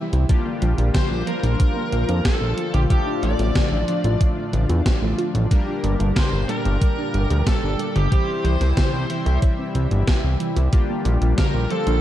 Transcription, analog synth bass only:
0.13 0.25 C2 medium
0.62 0.74 A#1 loud
0.78 0.91 A#1 medium
1.11 1.23 A#1 medium
1.43 1.56 A#1 medium
1.92 2.05 A#1 medium
2.09 2.21 F2 medium
2.41 2.54 A#1 medium
2.74 2.86 A#1 medium
3.23 3.35 A1 loud
3.39 3.51 A1 medium
3.72 3.84 A1 medium
4.04 4.17 A1 medium
4.53 4.66 A1 medium
4.70 4.82 E2 medium
5.02 5.14 A1 medium
5.34 5.47 A1 medium
5.84 5.96 G1 loud
6.00 6.12 G1 medium
6.33 6.45 G1 medium
6.65 6.78 G1 medium
7.14 7.26 G1 medium
7.30 7.43 D2 medium
7.63 7.75 G1 medium
7.96 8.08 G1 medium
8.44 8.57 C2 loud
8.61 8.73 C2 medium
8.94 9.06 C2 medium
9.26 9.38 C2 medium
9.75 9.87 C2 medium
9.91 10.04 G1 medium
10.24 10.36 C2 medium
10.56 10.69 C2 medium
11.05 11.18 A#1 loud
11.22 11.34 A#1 medium
11.54 11.67 A#1 medium
11.87 11.99 A#1 medium

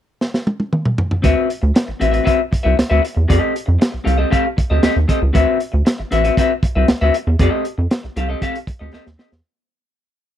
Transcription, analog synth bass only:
1.24 1.33 D2 medium
1.63 1.72 D2 loud
1.88 1.94 A1 soft
2.01 2.20 A1 medium
2.53 2.58 C2 soft
2.66 2.75 C2 medium
2.91 3.00 D2 medium
3.17 3.26 E2 medium
3.30 3.39 F2 medium
3.68 3.77 F2 loud
3.94 3.99 C2 soft
4.06 4.25 C2 medium
4.58 4.63 D2 soft
4.71 4.80 D2 medium
4.96 5.06 D#2 medium
5.22 5.31 C#2 medium
5.35 5.44 D2 medium
5.74 5.83 D2 medium
6.00 6.04 A1 soft
6.12 6.31 A1 medium
6.63 6.68 C2 soft
6.76 6.85 C2 medium
7.02 7.11 D2 loud
7.27 7.36 E2 medium
7.40 7.49 F2 loud
7.78 7.87 F2 medium
8.04 8.09 C2 soft
8.17 8.35 C2 medium
8.67 8.73 D2 soft
8.81 8.90 D2 medium
9.07 9.16 D#2 medium
9.33 9.41 E2 medium

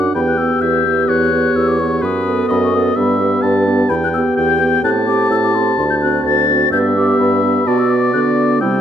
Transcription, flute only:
0.00 0.15 D6 medium
0.15 0.20 B5 medium
0.27 0.39 F#6 medium
0.38 0.63 E6 medium
0.61 1.07 G6 medium
1.08 1.58 F#6 medium
1.56 1.69 E6 medium
1.68 1.81 D6 medium
1.80 2.07 C#6 medium
2.05 2.52 D#6 medium
2.51 2.62 B5 medium
2.64 2.76 C#6 medium
2.75 2.98 D#6 medium
2.99 3.44 B5 medium
3.89 3.95 B5 medium
4.04 4.09 F#6 medium
4.14 4.20 E6 medium
4.37 4.83 G6 medium
4.84 4.90 F#6 medium
5.07 5.30 D6 medium
5.31 5.36 E6 medium
5.43 5.57 D6 medium
5.55 5.78 C6 medium
5.79 5.84 C6 medium
5.90 5.95 G6 medium
6.02 6.25 F#6 medium
6.25 6.72 A6 medium
6.72 6.78 G6 medium
6.97 7.19 D6 medium
7.20 7.66 B5 medium
7.66 7.80 A5 medium
7.78 7.92 E6 medium
7.90 8.13 D6 medium
8.13 8.19 F#6 medium
8.37 8.62 D6 medium
8.61 8.81 E6 medium

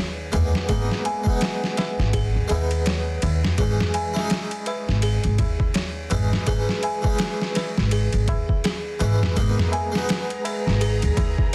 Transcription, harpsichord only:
0.00 0.28 G#3 medium
0.00 0.30 B3 medium
0.00 0.31 D#4 medium
0.32 0.65 G#3 medium
0.32 0.66 A#3 medium
0.32 0.66 B3 medium
0.32 0.67 D#4 medium
0.68 1.21 G#3 medium
0.68 1.22 A#3 medium
0.68 1.22 B3 medium
0.68 1.22 D#4 medium
1.24 2.45 G#3 medium
1.28 2.47 B3 medium
1.28 2.48 D#4 medium
2.48 3.54 G#3 medium
2.52 3.56 B3 medium
2.52 3.57 D#4 medium
3.58 4.11 E3 medium
3.58 4.11 G#3 medium
3.58 4.11 C#4 medium
3.58 4.12 D#4 medium
4.14 6.08 G#3 medium
4.14 6.07 E4 medium
4.18 6.09 C#4 medium
4.18 6.10 D#4 loud
6.10 6.43 E3 medium
6.10 6.44 G#3 medium
6.10 6.44 C#4 medium
6.10 6.45 D#4 loud
6.47 6.99 E3 medium
6.47 7.00 G#3 medium
6.47 7.00 C#4 medium
6.47 7.01 D#4 medium
7.02 8.23 E3 medium
7.02 8.24 G#3 medium
7.06 8.25 C#4 medium
7.06 8.26 D#4 medium
9.00 9.32 E3 medium
9.00 9.33 G#3 medium
9.00 9.33 C#4 medium
9.00 9.34 E4 medium
9.36 9.89 G#3 medium
9.36 9.89 A#3 medium
9.36 9.90 B3 medium
9.36 9.90 D#4 medium
9.92 11.55 G#3 medium
9.96 11.55 B3 medium
9.96 11.55 D#4 loud

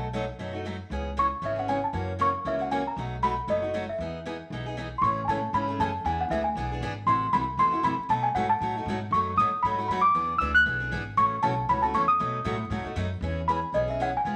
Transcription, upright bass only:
0.00 0.28 B1 medium
0.39 0.80 F#2 medium
0.90 1.31 C#2 medium
1.42 1.83 G#1 medium
1.93 2.34 F#2 medium
2.45 2.86 C#2 medium
2.96 3.38 B1 medium
3.47 3.89 F#1 medium
3.98 4.40 E2 medium
4.50 4.91 B1 medium
5.01 5.27 A1 medium
5.28 5.52 A2 medium
5.53 5.78 G#2 medium
5.79 6.04 F#2 medium
6.05 6.29 E2 medium
6.30 6.55 D2 medium
6.55 6.80 B1 medium
6.80 7.06 G#1 medium
7.06 7.32 A1 medium
7.33 7.57 C2 medium
7.57 7.82 E2 medium
7.83 7.97 F#2 medium
7.98 muted upright bass stroke soft
8.09 8.34 B2 medium
8.34 8.60 G#2 medium
8.60 8.85 A2 medium
8.86 9.10 G#2 medium
9.11 9.36 F#2 medium
9.36 9.50 A2 medium
9.52 muted upright bass stroke soft
9.64 9.88 G#2 medium
9.89 10.14 F#2 medium
10.15 10.39 E2 medium
10.40 10.65 D2 medium
10.66 10.91 B1 medium
10.92 11.16 G#1 medium
11.17 11.42 A1 medium
11.44 11.68 B1 medium
11.70 11.94 C#2 medium
11.94 12.19 E2 medium
12.20 12.44 B2 medium
12.45 12.69 A2 medium
12.70 12.84 G#2 medium
12.84 muted upright bass stroke soft
12.96 13.20 F#2 medium
13.21 13.62 E2 medium
13.73 14.14 B1 medium
14.25 14.35 C#2 medium

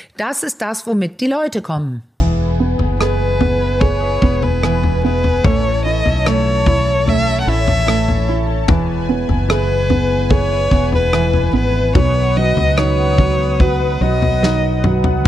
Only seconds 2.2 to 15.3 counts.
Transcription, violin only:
3.00 3.82 B4 medium
3.80 4.44 C#5 medium
4.43 5.04 B4 medium
5.04 5.47 B4 medium
5.46 5.85 C#5 medium
5.85 6.28 D#5 medium
6.27 7.10 C#5 medium
7.09 7.40 E5 loud
7.40 7.50 F#5 medium
7.48 8.29 E5 medium
9.53 10.28 B4 medium
10.34 10.90 C#5 medium
10.95 11.51 B4 medium
11.56 11.93 B4 medium
11.96 12.39 C#5 medium
12.37 12.79 D#5 medium
12.77 13.62 C#5 medium
13.61 14.03 B4 medium
14.02 14.84 D#5 medium

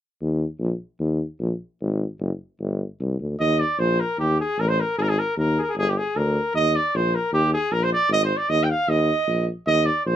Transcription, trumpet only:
3.40 3.62 D#5 medium
3.60 3.80 D5 medium
3.79 4.02 C5 medium
4.00 4.19 A#4 medium
4.19 4.37 G4 medium
4.40 4.61 G#4 medium
4.60 4.70 A#4 medium
4.69 4.82 C5 medium
4.80 4.97 A#4 medium
4.98 5.04 G#4 medium
5.02 5.10 A#4 medium
5.09 5.20 G#4 medium
5.19 5.37 A#4 medium
5.37 5.60 A#4 medium
5.58 5.63 G#4 medium
5.58 5.70 A#4 medium
5.69 5.77 G#4 medium
5.78 5.91 G#4 medium
5.89 5.99 G4 medium
5.97 6.18 G#4 medium
6.17 6.55 A#4 medium
6.55 6.77 D#5 loud
6.76 6.97 D5 medium
6.96 7.16 C5 medium
7.15 7.33 A#4 medium
7.34 7.51 G4 medium
7.53 7.74 G#4 medium
7.72 7.85 A#4 medium
7.83 7.92 C5 medium
7.93 8.10 D5 medium
8.13 8.24 D#5 loud
8.24 8.38 C5 medium
8.37 8.51 D5 medium
8.49 8.65 D#5 loud
8.64 8.71 G5 medium
8.70 8.91 F5 medium
8.89 9.48 D#5 medium
9.67 9.87 D#5 loud
9.85 10.05 D5 medium
10.06 10.16 C5 medium

